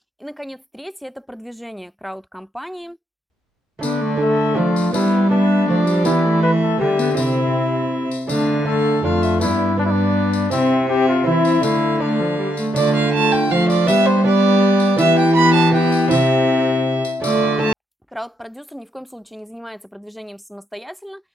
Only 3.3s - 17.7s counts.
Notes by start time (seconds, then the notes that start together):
3.79 D3 A3 B3 D4, tambourine
3.83 D3 D5
4.02 A3
4.17 A3 D4 A4
4.22 E5
4.54 F3 A3 D4 F4 D5
4.76 tambourine
4.93 G3 B3 D4 E4 D5, tambourine
5.30 B3 D4 E5
5.68 F3 A3 D5
5.87 G3, tambourine
6.04 E3 B3 E4 G4, tambourine
6.25 A3
6.42 B4 E5
6.62 A4
6.78 D3 G3 B3 G4 E5
6.99 B3, tambourine
7.13 C3 C4 G4 E5, tambourine
7.17 C3 E4
8.11 tambourine
8.27 D3 A3 D4 F5, tambourine
8.65 A3 D4 A4 F5
9.03 F2 A3 D4 F4 F5
9.22 E5, tambourine
9.40 G2 B3 D4 E4 D5, tambourine
9.77 B3 D4 D5
9.85 E4
9.91 D4
10.33 tambourine
10.50 C3 C4 E4 E5, tambourine
10.89 C4 G4 E5
11.09 F4
11.24 E3 C4 E4 E5
11.45 tambourine
11.61 D3 A3 D4 E4 F5, tambourine
11.99 A3 D4 F5
12.20 F3
12.39 G3
12.57 A3, tambourine
12.74 D3 A3 D4 D5, tambourine
12.78 A3 F4
12.95 F5
13.14 A3 F4 A5
13.32 G5
13.51 F3 A3 F4 F5
13.69 D5, tambourine
13.86 G3 B3 D4 G4 E5, tambourine
14.06 C5
14.24 B3 D4 G4 D5
14.80 tambourine
14.96 E3 B3 E4 G4 E5, tambourine
15.19 G5
15.35 B3 G4 B5
15.54 A5
15.71 B3 E4 G4 G5
15.92 tambourine
16.08 C3 C4 E4 E5, tambourine
16.12 G4
17.05 tambourine
17.22 D3 A3 F4 A4 D5, tambourine
17.58 A3 A4 A5
17.63 F4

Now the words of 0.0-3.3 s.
И, наконец, третье– это продвижение крауд-компании,